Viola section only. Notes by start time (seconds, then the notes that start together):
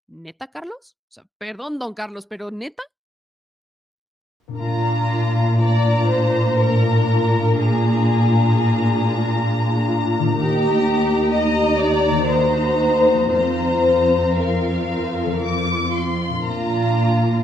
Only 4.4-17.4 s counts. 4.59 D4 F4
5.60 D4 F4
6.59 D4 F4
7.55 D4 F4
10.37 D#4 G4
11.31 D#4 G4
12.26 D#4 F#4
13.31 C4 F4
14.35 C4 F4
15.42 C4 F4
16.47 D4 F4